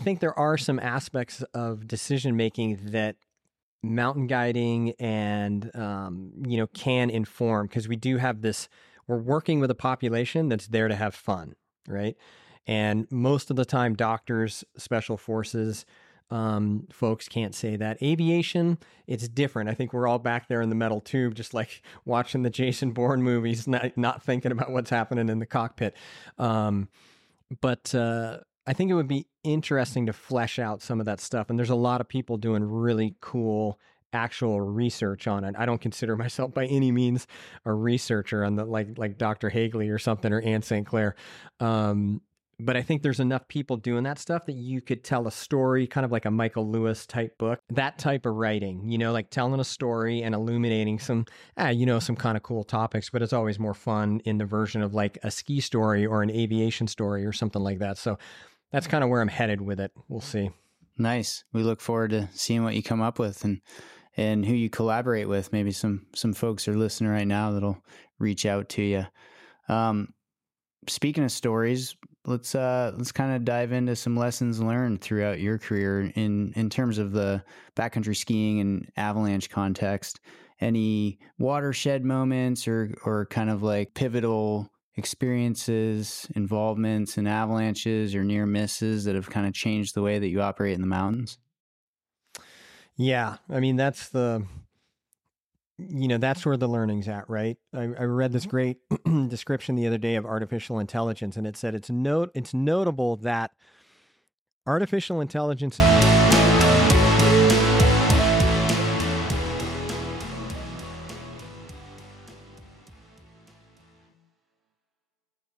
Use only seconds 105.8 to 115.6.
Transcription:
Already playing: E2 A2 E3 A3 C#4 A4 C#5 E5 F#5 G#5
105.99 A1 A2 E3 A3 C#4 F#4 A4, ride
106.29 A1 A2 E3 A3 C#4 G#5, snare, ride
106.33 A4 D#5
106.58 E2 A2 E3 A4, ride
106.63 E3 A3 C#4
106.90 A1 A2 E3 A3 C#4 F#4 A4 C#5, kick, ride
107.19 A1 A2 E3 C#4 A4 C#5, ride
107.24 A3
107.49 A1 A2 E3 A3 C#4 B4, snare, ride
107.53 A4
107.78 A2 E3 C#4 A4, kick, ride
107.82 A3 F#5
108.10 A1 A2 E3 A3 C#4 A4 E5 G#5, kick, ride
108.38 A1 A2 E3 C#4 F#4 A4, kick, ride
108.42 A3
108.68 A1 A2 E3 A3 C#5 G#5, snare, ride
108.73 C#4 A4
108.99 E2 A2 E3 C#4 A4, ride
109.03 E3 A3
109.30 E1 E2 B2 E3 B3 E4 G#4 B4 G#5 D#6, kick, ride
109.58 E1 E2 B2 B3 E4 G#4 C#5, ride
109.63 E3
109.88 E1 E2 B2 E3, snare, ride
109.92 B3 E4 G#4 B4
110.17 E2 B2 E3, ride
110.21 E1 E3 A3 B3 E4 G#4
110.32 C#5
110.50 B1 E2 B2 E3 B3 E4 G#4 D#5, kick, ride
110.54 G#4
110.78 E1 E2 B2 E4 F#4 G#4, ride
110.83 E3 B3 C#5
111.09 E1 E2 B2 E3 B3 E4 G#4 C#5, snare, ride
111.14 G#4
111.38 G#1 E2 B2 E4 G#4 A4 B4, ride
111.43 E3 B3
111.68 G1 G2 D3 G3 B3 D4 G4 F#5, kick, ride
111.98 G1 G2 D3 G3 B3 D4 G4 C#5, ride
112.28 G#1 G2 D3 G3 B3 D4 B4, snare, ride
112.32 G4
112.57 G2 D3 D4 G4 A4, kick, ride
112.62 G3 B3
112.86 A1 A2 E3 A3 A4 E5 G#5 C#6, kick, ride
112.91 C#4 A4
113.17 A1 A2 E3 A3 C#4 F#4 A4, kick, ride
113.47 A1 A2 E3 A3 C#4 A4 G#5, snare, ride
113.77 E2 A2 E3 A3 C#4 A4, ride

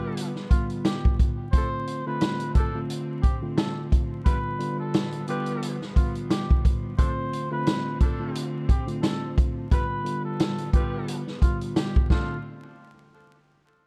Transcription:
Already playing: D2 D3 F3 G3 B3 F4 G4 B4
0.17 closed hi-hat
0.36 snare
0.51 D3 G3 B3 F4, kick, closed hi-hat
0.70 closed hi-hat
0.85 G4, cross-stick, snare, closed hi-hat
1.05 kick
1.19 kick, closed hi-hat
1.52 D2 D3 F3 A3 C4 D4 F4 A4 C5, kick, closed hi-hat
1.87 closed hi-hat
2.06 D3 A3 C4 F4 B4
2.21 cross-stick, snare, closed hi-hat
2.40 closed hi-hat
2.54 F3 D4 A4, kick, closed hi-hat
2.74 D3 A3 C4 F4
2.90 closed hi-hat
3.23 G4, kick, closed hi-hat
3.42 D3 A3 C4 F4
3.57 A4, cross-stick, snare, closed hi-hat
3.92 kick, closed hi-hat
4.25 D3 G3 B3 F4 B4, kick, closed hi-hat
4.59 D3 G3 B3 F4, closed hi-hat
4.80 A4
4.94 cross-stick, snare, closed hi-hat
5.12 closed hi-hat
5.28 D3 G3 B3 F4 G4 B4, closed hi-hat
5.46 closed hi-hat
5.62 closed hi-hat
5.81 snare
5.96 D3 G3 B3 F4, kick, closed hi-hat
6.15 closed hi-hat
6.30 G4, cross-stick, snare, closed hi-hat
6.50 kick
6.65 kick, closed hi-hat
6.98 D3 F3 A3 C4 D4 F4 A4 C5, kick, closed hi-hat
7.33 closed hi-hat
7.51 D3 A3 C4 F4 B4
7.67 cross-stick, snare, closed hi-hat
8.00 F3 D4 A4, kick, closed hi-hat
8.19 D3 A3 C4 F4
8.35 closed hi-hat
8.69 G4, kick, closed hi-hat
8.87 D3 A3 C4 F4, closed hi-hat
9.02 A4, cross-stick, snare, closed hi-hat
9.38 kick, closed hi-hat
9.71 D3 G3 B3 F4 B4, kick, closed hi-hat
10.04 D3 G3 B3 F4, closed hi-hat
10.24 A4
10.40 cross-stick, snare, closed hi-hat
10.58 closed hi-hat
10.73 D3 G3 B3 F4 G4 B4, kick, closed hi-hat
11.08 closed hi-hat
11.27 snare
11.42 D3 G3 B3 F4, kick, closed hi-hat
11.61 closed hi-hat
11.76 G4, cross-stick, snare, closed hi-hat
11.96 kick
12.10 D3 F3 A3 C4 D4 F4 A4, kick, snare

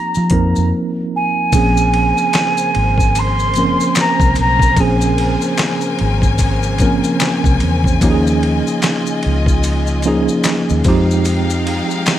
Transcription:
Already playing: F3 A#3 C4 D#4 G4 A#5
0.15 F3, maracas
0.30 F2 F3 A#3 C4 D#4 A#4, kick, closed hi-hat
0.56 F2, maracas
1.16 G#5
1.52 A#1 C#3 F3 A#3 C4 C#4 G#4 A#4 C5 G#5, kick, ride, maracas
1.77 maracas
1.94 ride
2.17 maracas
2.33 finger snap, snare, clap, ride, maracas
2.57 maracas
2.75 G#1, ride
2.98 kick, maracas
3.15 C6, ride, maracas
3.39 maracas
3.54 F3 A#3, ride, maracas
3.58 C4 C#4 A#4
3.80 maracas
3.95 finger snap, snare, clap, ride, maracas
4.00 A#5
4.20 C2, kick, maracas
4.35 B1, ride, maracas
4.40 A#5
4.60 kick, maracas
4.77 A#1 F3 A#3 C4 C#4 G#4 G#5, kick, ride, maracas
5.01 maracas
5.18 ride
5.41 maracas
5.57 finger snap, snare, clap, ride, maracas
5.81 maracas
5.99 G#1, ride
6.22 kick, maracas
6.38 kick, ride, maracas
6.63 maracas
6.78 F3 A#3 C4 C#4 A#4, kick, ride, maracas
7.04 maracas
7.20 finger snap, snare, clap, ride, maracas
7.44 C2, kick, maracas
7.60 E2, ride, maracas
7.84 kick, maracas
8.01 D#2 F3 A#3 C#4 D#4 F4 G4 D#5, kick, ride, maracas
8.11 G#4
8.27 maracas
8.43 ride
8.67 maracas
8.82 finger snap, snare, clap, ride, maracas
9.06 maracas
9.23 C#2, ride
9.46 kick, maracas
9.63 ride, maracas
9.87 maracas
10.02 F3 A#3 C#4, ride, maracas
10.07 D#4 G#4
10.28 maracas
10.44 finger snap, snare, clap, ride, maracas
10.69 D#2, maracas
10.83 F2 F3 G#3 D#4 F5 G5, kick, ride, maracas
10.87 C4 D#4 G4
11.11 maracas
11.25 ride, maracas
11.50 maracas
11.67 ride
11.90 maracas
12.06 finger snap, snare, clap, ride, maracas

